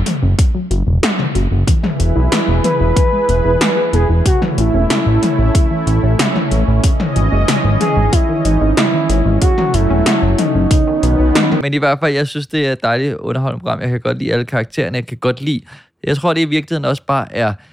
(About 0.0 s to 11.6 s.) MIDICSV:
0, 0, Header, 1, 6, 480
1, 0, Start_track
1, 0, Key_signature, 4, "major"
1, 0, Tempo, 645161
1, 1248, Time_signature, 4, 2, 24, 8
1, 8636, End_track
2, 0, Start_track
2, 0, Title_t, "Analog synth lead"
2, 0, Program_c, 0, 81
2, 1966, Note_on_c, 0, 71, 121
2, 2897, Note_off_c, 0, 71, 0
2, 2929, Note_on_c, 0, 68, 90
2, 3033, Note_off_c, 0, 68, 0
2, 3172, Note_on_c, 0, 66, 99
2, 3276, Note_off_c, 0, 66, 0
2, 3412, Note_on_c, 0, 64, 88
2, 4100, Note_off_c, 0, 64, 0
2, 5807, Note_on_c, 0, 68, 108
2, 6045, Note_on_c, 0, 64, 102
2, 6056, Note_off_c, 0, 68, 0
2, 6284, Note_on_c, 0, 63, 93
2, 6295, Note_off_c, 0, 64, 0
2, 6520, Note_off_c, 0, 63, 0
2, 6524, Note_on_c, 0, 64, 93
2, 6976, Note_off_c, 0, 64, 0
2, 7005, Note_on_c, 0, 66, 106
2, 7245, Note_on_c, 0, 64, 100
2, 7256, Note_off_c, 0, 66, 0
2, 7727, Note_on_c, 0, 63, 89
2, 7738, Note_off_c, 0, 64, 0
2, 8636, Note_off_c, 0, 63, 0
2, 8636, End_track
3, 0, Start_track
3, 0, Title_t, "Analog synth pad"
3, 0, Program_c, 1, 89
3, 1249, Note_on_c, 1, 64, 68
3, 1249, Note_on_c, 1, 71, 84
3, 1250, Note_on_c, 1, 52, 77
3, 1250, Note_on_c, 1, 68, 70
3, 3149, Note_off_c, 1, 52, 0
3, 3149, Note_off_c, 1, 64, 0
3, 3149, Note_off_c, 1, 71, 0
3, 3150, Note_off_c, 1, 68, 0
3, 3168, Note_on_c, 1, 61, 68
3, 3169, Note_on_c, 1, 57, 79
3, 3170, Note_on_c, 1, 64, 88
3, 5069, Note_off_c, 1, 57, 0
3, 5069, Note_off_c, 1, 64, 0
3, 5087, Note_on_c, 1, 52, 77
3, 5087, Note_on_c, 1, 75, 87
3, 6988, Note_off_c, 1, 52, 0
3, 6988, Note_off_c, 1, 75, 0
3, 7004, Note_on_c, 1, 54, 80
3, 7005, Note_on_c, 1, 57, 69
3, 7956, Note_off_c, 1, 54, 0
3, 7957, Note_off_c, 1, 57, 0
3, 7966, Note_on_c, 1, 51, 75
3, 7966, Note_on_c, 1, 59, 72
3, 8636, Note_off_c, 1, 51, 0
3, 8636, Note_off_c, 1, 59, 0
3, 8636, Note_off_c, 1, 61, 0
3, 8636, End_track
4, 0, Start_track
4, 0, Title_t, "Synth arpeggio sound"
4, 0, Program_c, 2, 84
4, 48, Note_on_c, 2, 57, 77
4, 132, Note_off_c, 2, 57, 0
4, 167, Note_on_c, 2, 61, 77
4, 252, Note_off_c, 2, 61, 0
4, 287, Note_on_c, 2, 49, 98
4, 372, Note_off_c, 2, 49, 0
4, 406, Note_on_c, 2, 54, 99
4, 491, Note_off_c, 2, 54, 0
4, 526, Note_on_c, 2, 66, 70
4, 578, Note_off_c, 2, 66, 0
4, 647, Note_on_c, 2, 49, 76
4, 732, Note_off_c, 2, 49, 0
4, 766, Note_on_c, 2, 69, 79
4, 851, Note_off_c, 2, 69, 0
4, 886, Note_on_c, 2, 49, 76
4, 971, Note_off_c, 2, 49, 0
4, 1005, Note_on_c, 2, 66, 74
4, 1057, Note_off_c, 2, 66, 0
4, 1124, Note_on_c, 2, 49, 73
4, 1177, Note_off_c, 2, 49, 0
4, 1244, Note_on_c, 2, 52, 104
4, 1330, Note_off_c, 2, 52, 0
4, 1363, Note_on_c, 2, 56, 101
4, 1450, Note_off_c, 2, 56, 0
4, 1484, Note_on_c, 2, 59, 76
4, 1570, Note_off_c, 2, 59, 0
4, 1605, Note_on_c, 2, 64, 106
4, 1691, Note_off_c, 2, 64, 0
4, 1726, Note_on_c, 2, 52, 79
4, 1811, Note_off_c, 2, 52, 0
4, 1846, Note_on_c, 2, 56, 74
4, 1931, Note_off_c, 2, 56, 0
4, 1966, Note_on_c, 2, 59, 74
4, 2051, Note_off_c, 2, 59, 0
4, 2085, Note_on_c, 2, 64, 76
4, 2171, Note_off_c, 2, 64, 0
4, 2205, Note_on_c, 2, 52, 104
4, 2291, Note_off_c, 2, 52, 0
4, 2325, Note_on_c, 2, 56, 94
4, 2411, Note_off_c, 2, 56, 0
4, 2445, Note_on_c, 2, 59, 71
4, 2531, Note_off_c, 2, 59, 0
4, 2565, Note_on_c, 2, 64, 101
4, 2651, Note_off_c, 2, 64, 0
4, 2687, Note_on_c, 2, 52, 77
4, 2772, Note_off_c, 2, 52, 0
4, 2806, Note_on_c, 2, 56, 78
4, 2891, Note_off_c, 2, 56, 0
4, 2928, Note_on_c, 2, 59, 75
4, 3012, Note_off_c, 2, 59, 0
4, 3046, Note_on_c, 2, 64, 71
4, 3131, Note_off_c, 2, 64, 0
4, 3168, Note_on_c, 2, 49, 100
4, 3252, Note_off_c, 2, 49, 0
4, 3288, Note_on_c, 2, 52, 103
4, 3372, Note_off_c, 2, 52, 0
4, 3408, Note_on_c, 2, 57, 76
4, 3492, Note_off_c, 2, 57, 0
4, 3529, Note_on_c, 2, 61, 105
4, 3613, Note_off_c, 2, 61, 0
4, 3650, Note_on_c, 2, 49, 82
4, 3733, Note_off_c, 2, 49, 0
4, 3769, Note_on_c, 2, 52, 73
4, 3853, Note_off_c, 2, 52, 0
4, 3888, Note_on_c, 2, 57, 79
4, 3972, Note_off_c, 2, 57, 0
4, 4009, Note_on_c, 2, 61, 79
4, 4093, Note_off_c, 2, 61, 0
4, 4128, Note_on_c, 2, 49, 100
4, 4212, Note_off_c, 2, 49, 0
4, 4248, Note_on_c, 2, 52, 99
4, 4332, Note_off_c, 2, 52, 0
4, 4368, Note_on_c, 2, 57, 71
4, 4452, Note_off_c, 2, 57, 0
4, 4488, Note_on_c, 2, 61, 101
4, 4572, Note_off_c, 2, 61, 0
4, 4609, Note_on_c, 2, 49, 80
4, 4693, Note_off_c, 2, 49, 0
4, 4729, Note_on_c, 2, 52, 77
4, 4813, Note_off_c, 2, 52, 0
4, 4850, Note_on_c, 2, 57, 76
4, 4933, Note_off_c, 2, 57, 0
4, 4970, Note_on_c, 2, 61, 75
4, 5053, Note_off_c, 2, 61, 0
4, 5089, Note_on_c, 2, 49, 104
4, 5173, Note_off_c, 2, 49, 0
4, 5209, Note_on_c, 2, 51, 98
4, 5293, Note_off_c, 2, 51, 0
4, 5328, Note_on_c, 2, 52, 78
4, 5413, Note_off_c, 2, 52, 0
4, 5448, Note_on_c, 2, 56, 101
4, 5532, Note_off_c, 2, 56, 0
4, 5568, Note_on_c, 2, 49, 82
4, 5652, Note_off_c, 2, 49, 0
4, 5688, Note_on_c, 2, 51, 79
4, 5772, Note_off_c, 2, 51, 0
4, 5809, Note_on_c, 2, 52, 78
4, 5893, Note_off_c, 2, 52, 0
4, 5928, Note_on_c, 2, 56, 73
4, 6012, Note_off_c, 2, 56, 0
4, 6048, Note_on_c, 2, 49, 97
4, 6132, Note_off_c, 2, 49, 0
4, 6167, Note_on_c, 2, 51, 94
4, 6252, Note_off_c, 2, 51, 0
4, 6288, Note_on_c, 2, 52, 72
4, 6372, Note_off_c, 2, 52, 0
4, 6407, Note_on_c, 2, 56, 99
4, 6492, Note_off_c, 2, 56, 0
4, 6528, Note_on_c, 2, 49, 81
4, 6612, Note_off_c, 2, 49, 0
4, 6647, Note_on_c, 2, 51, 79
4, 6732, Note_off_c, 2, 51, 0
4, 6768, Note_on_c, 2, 52, 79
4, 6852, Note_off_c, 2, 52, 0
4, 6889, Note_on_c, 2, 56, 77
4, 6973, Note_off_c, 2, 56, 0
4, 7008, Note_on_c, 2, 49, 98
4, 7092, Note_off_c, 2, 49, 0
4, 7128, Note_on_c, 2, 54, 100
4, 7213, Note_off_c, 2, 54, 0
4, 7248, Note_on_c, 2, 57, 76
4, 7332, Note_off_c, 2, 57, 0
4, 7369, Note_on_c, 2, 61, 104
4, 7453, Note_off_c, 2, 61, 0
4, 7489, Note_on_c, 2, 49, 81
4, 7573, Note_off_c, 2, 49, 0
4, 7610, Note_on_c, 2, 54, 77
4, 7693, Note_off_c, 2, 54, 0
4, 7730, Note_on_c, 2, 57, 81
4, 7813, Note_off_c, 2, 57, 0
4, 7851, Note_on_c, 2, 61, 77
4, 7934, Note_off_c, 2, 61, 0
4, 7970, Note_on_c, 2, 49, 101
4, 8053, Note_off_c, 2, 49, 0
4, 8090, Note_on_c, 2, 51, 99
4, 8173, Note_off_c, 2, 51, 0
4, 8209, Note_on_c, 2, 59, 76
4, 8293, Note_off_c, 2, 59, 0
4, 8328, Note_on_c, 2, 54, 77
4, 8379, Note_off_c, 2, 54, 0
4, 8448, Note_on_c, 2, 51, 78
4, 8532, Note_off_c, 2, 51, 0
4, 8569, Note_on_c, 2, 51, 102
4, 8636, Note_off_c, 2, 51, 0
4, 8636, End_track
5, 0, Start_track
5, 0, Title_t, "Analog synth bass"
5, 0, Program_c, 3, 38
5, 167, Note_on_c, 3, 30, 77
5, 259, Note_off_c, 3, 30, 0
5, 526, Note_on_c, 3, 30, 94
5, 618, Note_off_c, 3, 30, 0
5, 646, Note_on_c, 3, 28, 81
5, 738, Note_off_c, 3, 28, 0
5, 1007, Note_on_c, 3, 30, 88
5, 1099, Note_off_c, 3, 30, 0
5, 1127, Note_on_c, 3, 30, 81
5, 1219, Note_off_c, 3, 30, 0
5, 1487, Note_on_c, 3, 28, 94
5, 1579, Note_off_c, 3, 28, 0
5, 1607, Note_on_c, 3, 35, 82
5, 1699, Note_off_c, 3, 35, 0
5, 1846, Note_on_c, 3, 28, 76
5, 1938, Note_off_c, 3, 28, 0
5, 2085, Note_on_c, 3, 28, 76
5, 2178, Note_off_c, 3, 28, 0
5, 2446, Note_on_c, 3, 28, 93
5, 2538, Note_off_c, 3, 28, 0
5, 2566, Note_on_c, 3, 28, 81
5, 2658, Note_off_c, 3, 28, 0
5, 2925, Note_on_c, 3, 28, 86
5, 3018, Note_off_c, 3, 28, 0
5, 3045, Note_on_c, 3, 28, 82
5, 3138, Note_off_c, 3, 28, 0
5, 3406, Note_on_c, 3, 33, 93
5, 3498, Note_off_c, 3, 33, 0
5, 3525, Note_on_c, 3, 28, 83
5, 3618, Note_off_c, 3, 28, 0
5, 3767, Note_on_c, 3, 33, 77
5, 3859, Note_off_c, 3, 33, 0
5, 4006, Note_on_c, 3, 33, 78
5, 4098, Note_off_c, 3, 33, 0
5, 4366, Note_on_c, 3, 33, 93
5, 4458, Note_off_c, 3, 33, 0
5, 4488, Note_on_c, 3, 33, 85
5, 4579, Note_off_c, 3, 33, 0
5, 4847, Note_on_c, 3, 33, 87
5, 4939, Note_off_c, 3, 33, 0
5, 4969, Note_on_c, 3, 33, 79
5, 5059, Note_off_c, 3, 33, 0
5, 5328, Note_on_c, 3, 32, 90
5, 5419, Note_off_c, 3, 32, 0
5, 5447, Note_on_c, 3, 30, 82
5, 5539, Note_off_c, 3, 30, 0
5, 5688, Note_on_c, 3, 32, 74
5, 5779, Note_off_c, 3, 32, 0
5, 5926, Note_on_c, 3, 32, 82
5, 6018, Note_off_c, 3, 32, 0
5, 6287, Note_on_c, 3, 32, 92
5, 6379, Note_off_c, 3, 32, 0
5, 6406, Note_on_c, 3, 32, 84
5, 6498, Note_off_c, 3, 32, 0
5, 6765, Note_on_c, 3, 32, 88
5, 6858, Note_off_c, 3, 32, 0
5, 6886, Note_on_c, 3, 32, 79
5, 6978, Note_off_c, 3, 32, 0
5, 7246, Note_on_c, 3, 30, 93
5, 7338, Note_off_c, 3, 30, 0
5, 7365, Note_on_c, 3, 28, 80
5, 7458, Note_off_c, 3, 28, 0
5, 7607, Note_on_c, 3, 30, 78
5, 7699, Note_off_c, 3, 30, 0
5, 7846, Note_on_c, 3, 30, 80
5, 7938, Note_off_c, 3, 30, 0
5, 8207, Note_on_c, 3, 35, 93
5, 8299, Note_off_c, 3, 35, 0
5, 8326, Note_on_c, 3, 35, 83
5, 8418, Note_off_c, 3, 35, 0
5, 8636, End_track
6, 0, Start_track
6, 0, Title_t, "Drums"
6, 46, Note_on_c, 9, 42, 65
6, 46, Note_on_c, 9, 47, 87
6, 121, Note_off_c, 9, 42, 0
6, 121, Note_off_c, 9, 47, 0
6, 287, Note_on_c, 9, 36, 117
6, 287, Note_on_c, 9, 42, 92
6, 362, Note_off_c, 9, 36, 0
6, 362, Note_off_c, 9, 42, 0
6, 528, Note_on_c, 9, 42, 59
6, 602, Note_off_c, 9, 42, 0
6, 767, Note_on_c, 9, 38, 119
6, 767, Note_on_c, 9, 42, 85
6, 842, Note_off_c, 9, 38, 0
6, 842, Note_off_c, 9, 42, 0
6, 886, Note_on_c, 9, 47, 87
6, 961, Note_off_c, 9, 47, 0
6, 1007, Note_on_c, 9, 42, 60
6, 1081, Note_off_c, 9, 42, 0
6, 1246, Note_on_c, 9, 36, 108
6, 1247, Note_on_c, 9, 42, 83
6, 1321, Note_off_c, 9, 36, 0
6, 1322, Note_off_c, 9, 42, 0
6, 1366, Note_on_c, 9, 47, 88
6, 1440, Note_off_c, 9, 47, 0
6, 1486, Note_on_c, 9, 42, 55
6, 1561, Note_off_c, 9, 42, 0
6, 1726, Note_on_c, 9, 38, 113
6, 1726, Note_on_c, 9, 42, 85
6, 1801, Note_off_c, 9, 38, 0
6, 1801, Note_off_c, 9, 42, 0
6, 1967, Note_on_c, 9, 42, 62
6, 1967, Note_on_c, 9, 47, 88
6, 2041, Note_off_c, 9, 42, 0
6, 2041, Note_off_c, 9, 47, 0
6, 2206, Note_on_c, 9, 36, 111
6, 2207, Note_on_c, 9, 42, 85
6, 2280, Note_off_c, 9, 36, 0
6, 2281, Note_off_c, 9, 42, 0
6, 2447, Note_on_c, 9, 42, 59
6, 2522, Note_off_c, 9, 42, 0
6, 2686, Note_on_c, 9, 38, 120
6, 2686, Note_on_c, 9, 42, 85
6, 2760, Note_off_c, 9, 38, 0
6, 2760, Note_off_c, 9, 42, 0
6, 2927, Note_on_c, 9, 42, 61
6, 3001, Note_off_c, 9, 42, 0
6, 3167, Note_on_c, 9, 36, 103
6, 3167, Note_on_c, 9, 42, 80
6, 3241, Note_off_c, 9, 36, 0
6, 3241, Note_off_c, 9, 42, 0
6, 3288, Note_on_c, 9, 47, 96
6, 3363, Note_off_c, 9, 47, 0
6, 3408, Note_on_c, 9, 42, 58
6, 3482, Note_off_c, 9, 42, 0
6, 3647, Note_on_c, 9, 38, 108
6, 3647, Note_on_c, 9, 42, 83
6, 3722, Note_off_c, 9, 38, 0
6, 3722, Note_off_c, 9, 42, 0
6, 3889, Note_on_c, 9, 42, 63
6, 3889, Note_on_c, 9, 47, 96
6, 3963, Note_off_c, 9, 42, 0
6, 3963, Note_off_c, 9, 47, 0
6, 4127, Note_on_c, 9, 36, 110
6, 4129, Note_on_c, 9, 42, 86
6, 4202, Note_off_c, 9, 36, 0
6, 4203, Note_off_c, 9, 42, 0
6, 4369, Note_on_c, 9, 42, 60
6, 4443, Note_off_c, 9, 42, 0
6, 4608, Note_on_c, 9, 38, 112
6, 4608, Note_on_c, 9, 42, 87
6, 4682, Note_off_c, 9, 38, 0
6, 4682, Note_off_c, 9, 42, 0
6, 4728, Note_on_c, 9, 47, 93
6, 4803, Note_off_c, 9, 47, 0
6, 4847, Note_on_c, 9, 42, 62
6, 4921, Note_off_c, 9, 42, 0
6, 5086, Note_on_c, 9, 42, 87
6, 5087, Note_on_c, 9, 36, 110
6, 5160, Note_off_c, 9, 42, 0
6, 5162, Note_off_c, 9, 36, 0
6, 5207, Note_on_c, 9, 47, 97
6, 5281, Note_off_c, 9, 47, 0
6, 5327, Note_on_c, 9, 42, 59
6, 5401, Note_off_c, 9, 42, 0
6, 5567, Note_on_c, 9, 38, 107
6, 5567, Note_on_c, 9, 42, 88
6, 5642, Note_off_c, 9, 38, 0
6, 5642, Note_off_c, 9, 42, 0
6, 5808, Note_on_c, 9, 42, 63
6, 5808, Note_on_c, 9, 47, 94
6, 5883, Note_off_c, 9, 42, 0
6, 5883, Note_off_c, 9, 47, 0
6, 6047, Note_on_c, 9, 36, 102
6, 6047, Note_on_c, 9, 42, 90
6, 6121, Note_off_c, 9, 36, 0
6, 6121, Note_off_c, 9, 42, 0
6, 6287, Note_on_c, 9, 42, 62
6, 6362, Note_off_c, 9, 42, 0
6, 6527, Note_on_c, 9, 38, 115
6, 6527, Note_on_c, 9, 42, 88
6, 6601, Note_off_c, 9, 38, 0
6, 6601, Note_off_c, 9, 42, 0
6, 6767, Note_on_c, 9, 42, 62
6, 6841, Note_off_c, 9, 42, 0
6, 7005, Note_on_c, 9, 42, 88
6, 7006, Note_on_c, 9, 36, 104
6, 7079, Note_off_c, 9, 42, 0
6, 7081, Note_off_c, 9, 36, 0
6, 7126, Note_on_c, 9, 47, 91
6, 7200, Note_off_c, 9, 47, 0
6, 7246, Note_on_c, 9, 42, 64
6, 7320, Note_off_c, 9, 42, 0
6, 7486, Note_on_c, 9, 38, 107
6, 7486, Note_on_c, 9, 42, 94
6, 7560, Note_off_c, 9, 38, 0
6, 7560, Note_off_c, 9, 42, 0
6, 7726, Note_on_c, 9, 42, 64
6, 7726, Note_on_c, 9, 47, 95
6, 7801, Note_off_c, 9, 42, 0
6, 7801, Note_off_c, 9, 47, 0
6, 7966, Note_on_c, 9, 42, 96
6, 7967, Note_on_c, 9, 36, 111
6, 8041, Note_off_c, 9, 36, 0
6, 8041, Note_off_c, 9, 42, 0
6, 8207, Note_on_c, 9, 42, 61
6, 8281, Note_off_c, 9, 42, 0
6, 8447, Note_on_c, 9, 38, 113
6, 8447, Note_on_c, 9, 42, 89
6, 8522, Note_off_c, 9, 38, 0
6, 8522, Note_off_c, 9, 42, 0
6, 8568, Note_on_c, 9, 47, 92
6, 8636, Note_off_c, 9, 47, 0
6, 8636, End_track
0, 0, End_of_file